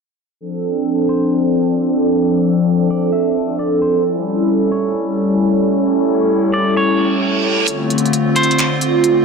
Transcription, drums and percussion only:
7.68 closed hi-hat medium
7.90 closed hi-hat medium
7.98 closed hi-hat soft
8.06 closed hi-hat soft
8.13 closed hi-hat medium
8.36 closed hi-hat medium
8.43 closed hi-hat medium
8.51 closed hi-hat medium
8.58 finger snap loud
8.58 closed hi-hat medium
8.81 closed hi-hat medium
9.04 closed hi-hat medium

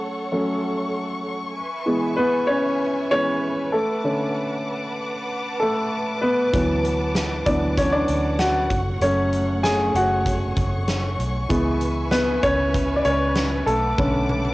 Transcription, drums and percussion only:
6.54 kick medium
6.54 closed hi-hat medium
6.85 closed hi-hat medium
7.15 snare loud
7.15 closed hi-hat medium
7.46 kick medium
7.46 closed hi-hat medium
7.77 kick medium
7.77 closed hi-hat medium
8.08 closed hi-hat medium
8.39 snare loud
8.39 closed hi-hat medium
8.70 kick medium
8.70 closed hi-hat medium
9.01 closed hi-hat medium
9.33 closed hi-hat medium
9.64 snare medium
9.64 closed hi-hat medium
9.95 closed hi-hat medium
10.26 kick medium
10.26 closed hi-hat medium
10.56 kick medium
10.56 closed hi-hat medium
10.88 snare medium
10.88 closed hi-hat medium
11.20 closed hi-hat medium
11.50 kick medium
11.50 closed hi-hat medium
11.81 closed hi-hat medium
12.11 snare loud
12.11 closed hi-hat medium
12.43 kick medium
12.43 closed hi-hat medium
12.74 kick medium
12.74 closed hi-hat medium
13.05 closed hi-hat medium
13.35 snare medium
13.35 closed hi-hat medium
13.67 closed hi-hat medium
13.98 kick medium
13.98 high tom soft
14.29 high tom medium
14.45 high tom soft

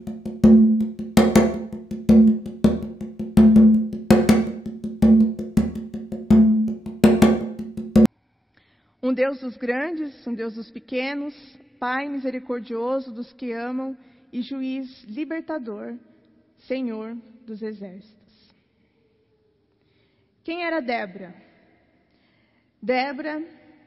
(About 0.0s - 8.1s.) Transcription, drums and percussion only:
0.07 high conga soft
0.26 high conga soft
0.44 high conga medium
0.81 high conga soft
0.99 high conga soft
1.17 high conga medium
1.36 high conga medium
1.54 high conga soft
1.73 high conga soft
1.91 high conga soft
2.09 high conga medium
2.28 high conga soft
2.46 high conga soft
2.64 high conga medium
2.83 high conga soft
3.01 high conga soft
3.19 high conga soft
3.37 high conga medium
3.56 high conga medium
3.74 high conga soft
3.93 high conga soft
4.10 high conga loud
4.29 high conga medium
4.47 high conga soft
4.66 high conga soft
4.84 high conga soft
5.02 high conga medium
5.20 high conga soft
5.39 high conga soft
5.57 high conga medium
5.75 high conga soft
5.94 high conga soft
6.12 high conga soft
6.30 high conga medium
6.68 high conga soft
6.86 high conga soft
7.04 high conga loud
7.22 high conga medium
7.41 high conga soft
7.59 high conga soft
7.77 high conga soft
7.96 high conga medium

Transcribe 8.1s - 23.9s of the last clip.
Um Deus dos grandes, um Deus dos pequenos, Pai misericordioso dos que amam e juiz libertador, Senhor dos exércitos. Quem era Débora? Débora